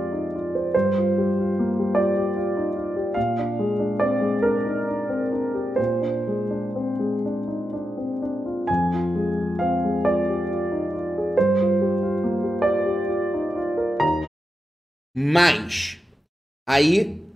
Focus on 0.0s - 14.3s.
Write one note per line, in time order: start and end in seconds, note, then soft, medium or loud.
0.00 0.71 F2 soft
0.00 0.77 G#3 soft
0.00 0.76 C4 soft
0.00 0.35 F4 soft
0.00 0.76 G4 soft
0.00 0.74 D5 medium
0.00 0.76 F5 medium
0.00 0.76 G#5 soft
0.12 0.33 D#4 soft
0.35 0.67 F4 soft
0.55 0.73 C5 soft
0.74 3.13 G2 soft
0.74 1.97 C5 medium
0.98 1.29 F4 soft
1.18 1.50 G3 soft
1.39 1.70 F4 soft
1.59 1.90 A#3 soft
1.79 2.10 G3 soft
1.95 2.28 F4 soft
1.95 3.15 D5 medium
2.17 2.36 G4 soft
2.37 2.68 F4 soft
2.57 2.76 D#4 soft
2.77 3.08 F4 soft
2.96 3.16 G4 soft
3.14 5.74 A#2 soft
3.14 3.98 F5 medium
3.39 3.71 D4 soft
3.59 3.91 G#3 soft
3.79 4.12 D4 soft
4.00 4.34 C4 soft
4.00 4.42 D5 medium
4.21 4.55 G#3 soft
4.42 4.78 D4 soft
4.42 5.78 A#4 medium
4.66 4.86 D#4 soft
4.87 5.22 D4 soft
5.09 5.31 C4 soft
5.32 5.69 D4 soft
5.54 5.78 G4 soft
5.76 8.65 A#2 soft
5.76 7.23 C5 soft
6.02 6.41 D4 soft
6.27 6.66 G#3 soft
6.50 6.90 D4 soft
6.76 7.14 C4 soft
6.99 7.38 G#3 soft
7.26 7.64 D4 soft
7.48 7.72 D#4 soft
7.73 8.12 D4 soft
7.97 8.22 C4 soft
8.22 8.60 D4 soft
8.46 8.69 F4 soft
8.67 11.32 F2 soft
8.67 9.59 G#5 medium
8.94 9.29 F4 soft
9.15 9.51 G#3 soft
9.38 9.74 F4 soft
9.59 9.96 C4 soft
9.59 10.04 F5 medium
9.85 10.19 G#3 soft
10.05 10.41 F4 soft
10.05 11.35 D5 medium
10.29 10.50 G4 soft
10.51 10.84 F4 soft
10.72 10.93 D#4 soft
10.93 11.27 F4 soft
11.18 11.37 G#4 soft
11.37 14.00 G2 soft
11.37 12.63 C5 medium
11.61 11.92 F4 soft
11.82 12.13 G3 soft
12.03 12.34 F4 soft
12.24 12.55 A#3 soft
12.43 12.77 G3 soft
12.62 13.00 F4 soft
12.62 14.02 D5 medium
12.86 13.09 G4 soft
13.08 13.46 F4 soft
13.34 13.57 D#4 soft
13.56 13.93 F4 soft
13.77 14.01 A#4 soft
14.00 14.28 D#2 soft
14.00 14.28 A#5 medium
14.24 14.28 D#4 soft